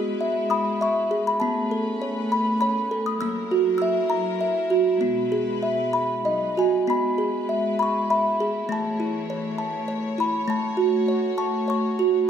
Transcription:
0.00 1.41 G#3 medium
0.00 0.81 B3 medium
0.00 1.41 E4 medium
0.00 1.10 G#4 medium
0.00 1.38 B4 medium
0.00 0.18 E6 medium
0.21 0.80 E5 medium
0.50 1.26 B5 medium
0.50 0.82 D#6 medium
0.81 1.42 E5 medium
0.81 1.29 C#6 medium
1.11 1.42 G#4 medium
1.27 1.43 B5 medium
1.40 3.18 A3 medium
1.40 2.61 B3 medium
1.40 3.19 C#4 medium
1.40 3.18 B4 medium
1.40 2.64 A5 medium
1.71 2.90 A4 medium
2.02 2.61 C#5 medium
2.32 2.59 B5 medium
2.61 3.21 C#5 medium
2.61 3.07 B5 medium
2.91 3.21 A4 medium
3.06 3.21 D#6 medium
3.21 4.99 F#3 medium
3.21 4.40 A#3 medium
3.21 6.22 E4 medium
3.21 4.99 A#4 medium
3.21 3.76 E6 loud
3.51 4.69 F#4 medium
3.78 4.39 E5 medium
3.78 6.19 E6 medium
4.10 5.00 A#5 medium
4.41 5.01 E5 medium
4.70 5.00 F#4 medium
5.00 6.23 B2 medium
5.00 6.23 G#3 medium
5.00 6.25 B3 medium
5.00 6.22 B4 medium
5.32 6.25 G#4 medium
5.63 6.25 E5 medium
5.93 6.25 B5 medium
6.23 6.86 F#3 medium
6.23 6.86 D#4 medium
6.23 6.86 B4 medium
6.23 6.87 D#5 medium
6.57 6.88 F#4 medium
6.57 6.89 G#5 medium
6.87 8.68 G#3 medium
6.87 8.10 B3 medium
6.87 10.45 E4 medium
6.87 8.68 B4 medium
6.87 7.78 B5 medium
7.18 8.39 G#4 medium
7.49 8.09 E5 medium
7.79 8.09 B5 medium
7.79 8.12 C#6 medium
8.10 8.70 E5 medium
8.10 8.72 B5 medium
8.40 8.70 G#4 medium
8.67 10.45 E3 medium
8.67 10.45 A3 medium
8.67 9.88 A3 medium
8.67 12.24 C#5 medium
8.72 9.57 A5 medium
9.00 10.17 E4 medium
9.30 9.87 C#5 medium
9.58 10.47 A5 medium
9.88 10.47 C#5 medium
10.18 10.48 E4 medium
10.18 10.50 B5 medium
10.47 12.26 A3 medium
10.47 11.67 A3 medium
10.47 12.26 F#4 medium
10.47 11.37 A5 medium
10.77 11.97 F#4 medium
11.08 11.67 C#5 medium
11.38 12.28 A5 medium
11.38 11.69 C#6 medium
11.68 12.28 C#5 medium
11.68 12.29 C#6 medium
11.99 12.29 F#4 medium

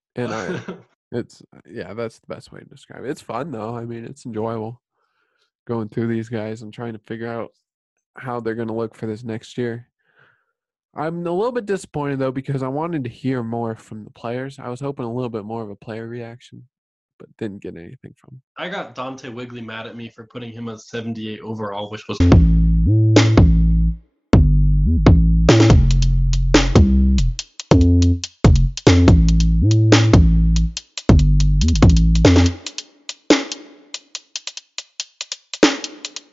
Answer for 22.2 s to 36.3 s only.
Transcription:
22.20 22.31 F2 loud
22.32 22.87 A1 loud
22.32 kick loud
22.85 23.35 A2 loud
23.16 snare loud
23.37 23.89 A1 loud
23.37 kick loud
24.33 24.87 G1 loud
24.33 kick medium
24.85 24.98 E2 loud
24.97 25.06 G1 loud
25.06 25.47 A1 medium
25.06 kick loud
25.49 25.69 A2 loud
25.49 snare loud
25.60 snare medium
25.70 26.72 F1 loud
25.70 kick loud
25.70 closed hi-hat medium
25.91 closed hi-hat medium
26.02 closed hi-hat medium
26.33 closed hi-hat medium
26.54 snare loud
26.75 27.19 C2 loud
26.75 kick loud
26.75 closed hi-hat medium
27.18 27.28 E1 loud
27.18 closed hi-hat medium
27.39 closed hi-hat medium
27.60 closed hi-hat medium
27.71 28.12 F2 loud
27.71 kick medium
27.71 closed hi-hat medium
27.81 closed hi-hat soft
28.02 closed hi-hat medium
28.24 closed hi-hat medium
28.45 28.65 F1 loud
28.45 kick loud
28.45 closed hi-hat medium
28.56 closed hi-hat medium
28.77 closed hi-hat medium
28.87 29.07 F2 loud
28.87 snare loud
28.87 open hi-hat medium
29.08 29.63 A1 loud
29.08 kick loud
29.08 closed hi-hat medium
29.29 closed hi-hat medium
29.40 closed hi-hat medium
29.61 30.11 A2 loud
29.71 closed hi-hat medium
29.92 snare loud
30.13 30.65 A1 loud
30.13 kick loud
30.13 closed hi-hat medium
30.56 closed hi-hat medium
30.77 closed hi-hat medium
30.98 closed hi-hat medium
31.09 31.63 G1 loud
31.09 kick medium
31.09 closed hi-hat medium
31.19 closed hi-hat medium
31.40 closed hi-hat medium
31.61 31.74 E2 loud
31.61 closed hi-hat medium
31.68 closed hi-hat medium
31.73 31.82 G1 loud
31.73 closed hi-hat medium
31.82 32.23 A1 loud
31.82 kick loud
31.82 closed hi-hat medium
31.90 closed hi-hat medium
31.97 closed hi-hat medium
32.15 closed hi-hat medium
32.25 32.46 F2 loud
32.25 snare loud
32.36 snare medium
32.46 closed hi-hat medium
32.67 closed hi-hat medium
32.78 closed hi-hat medium
33.09 closed hi-hat medium
33.30 snare loud
33.52 closed hi-hat medium
33.94 closed hi-hat medium
34.15 closed hi-hat medium
34.36 closed hi-hat medium
34.47 closed hi-hat medium
34.57 closed hi-hat soft
34.78 closed hi-hat medium
35.00 closed hi-hat medium
35.21 closed hi-hat medium
35.32 closed hi-hat medium
35.54 closed hi-hat medium
35.63 snare loud
35.63 open hi-hat medium
35.84 closed hi-hat medium
36.05 closed hi-hat medium
36.16 closed hi-hat medium

